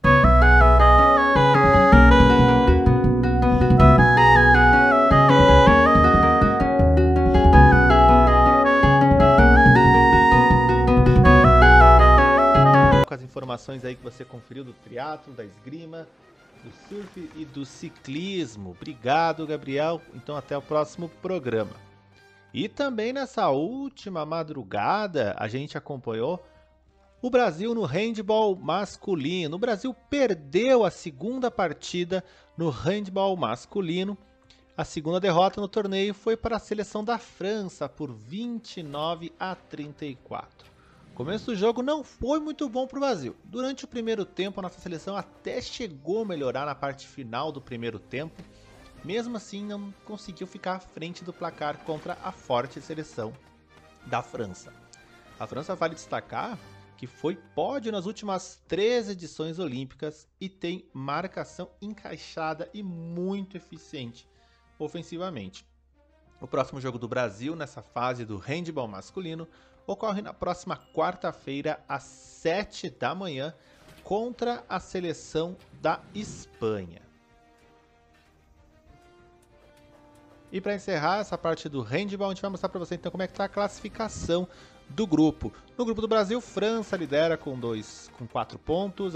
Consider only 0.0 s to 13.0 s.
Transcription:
<<
  \new Staff \with { instrumentName = "Oboe" } { \time 5/4 \key cis \dorian \tempo 4 = 161 cis''8 e''8 fis''8 e''8 dis''4 cis''8 b'8 gis'4 | ais'8 b'2 r2 r8 | e''8 gis''8 ais''8 gis''8 fis''4 e''8 dis''8 b'4 | cis''8 dis''2 r2 r8 |
gis''8 fis''8 e''4 dis''4 cis''4 r8 e''8 | fis''8 gis''8 ais''2. r4 | cis''8 e''8 fis''8 e''8 dis''8 cis''8 e''8. dis''16 cis''8 b'8 | }
  \new Staff \with { instrumentName = "Harp" } { \time 5/4 \key cis \dorian b4 gis'8 b8 gis'8 cis'4 gis'8 cis'8 gis'8 | ais4 fis'8 ais8 fis'8 b4 fis'8 b8 fis'8 | b4 gis'8 b8 gis'8 cis'4 gis'8 cis'8 gis'8 | ais4 fis'8 ais8 fis'8 cis'4 fis'8 cis'8 gis'8 |
b4 gis'8 b8 gis'8 cis'4 gis'8 cis'8 gis'8 | ais4 fis'8 ais8 fis'8 b4 fis'8 b8 fis'8 | b4 gis'8 b8 gis'8 cis'4 gis'8 cis'8 gis'8 | }
  \new Staff \with { instrumentName = "Upright bass" } { \clef bass \time 5/4 \key cis \dorian cis,8 b,,2 r4 cis8. e,16 fis,16 r16 | b,,8 r16 b,,8 b,,8 r16 dis,16 r16 b,16 r16 b,,4~ b,,16 b,,16 b,,16 b,,16 | cis,8 b,,2 r4 cis8. e,16 cis,16 r16 | dis,8 r16 dis,8 dis,8 r16 gis,16 r16 dis16 r16 dis,4~ dis,16 dis,16 dis,16 dis,16 |
cis,8 b,,2 r4 cis8. e,16 cis,16 r16 | b,,8 r16 b,,8 b,,8 r16 dis,16 r16 b,16 r16 b,,4~ b,,16 b,,16 b,,16 b,,16 | cis,8 b,,2 r4 cis8. e,16 cis,16 r16 | }
>>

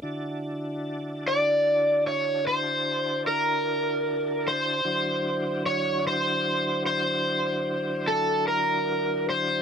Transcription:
<<
  \new Staff \with { instrumentName = "Electric slide guitar" } { \time 12/8 \key d \dorian \tempo 4. = 50 r4. d''4 cis''8 c''4 bes'4. c''8~ | c''4 cis''8 c''4 c''4. a'8 bes'4 c''8 | }
  \new Staff \with { instrumentName = "Tonewheel organ" } { \time 12/8 \key d \dorian <d d' e' fis' a''>1. | <d fis d' e' fis'>1. | }
>>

